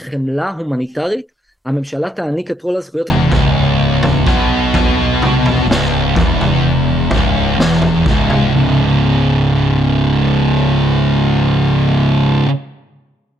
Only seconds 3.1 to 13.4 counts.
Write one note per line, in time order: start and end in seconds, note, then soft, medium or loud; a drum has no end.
3.10 3.27 E1 loud
3.10 3.30 E2 loud
3.31 4.22 C#1 loud
3.31 4.27 C#2 loud
3.31 kick loud
3.31 floor tom medium
4.03 floor tom medium
4.27 5.65 B1 medium
4.27 5.67 B2 medium
4.27 kick loud
4.74 kick loud
4.74 floor tom medium
5.22 mid tom medium
5.46 floor tom medium
5.68 6.12 C#1 medium
5.68 6.14 C#2 loud
5.68 snare medium
6.16 7.07 E1 medium
6.16 7.10 E2 loud
6.16 kick loud
6.16 floor tom medium
6.41 mid tom medium
7.11 7.55 C#1 medium
7.11 7.57 C#2 medium
7.11 kick loud
7.11 floor tom medium
7.56 8.02 E1 medium
7.56 8.05 E2 loud
7.56 snare medium
7.82 floor tom medium
8.06 8.50 C#1 medium
8.06 8.53 C#2 loud
8.06 kick loud
8.30 mid tom medium
8.53 12.39 C#1 medium
8.53 12.44 C#2 medium
8.53 12.46 G#2 medium
8.59 12.48 C#3 medium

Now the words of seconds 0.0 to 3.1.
חמלה הומניטרית הממשלה תעניק את כל הזכויות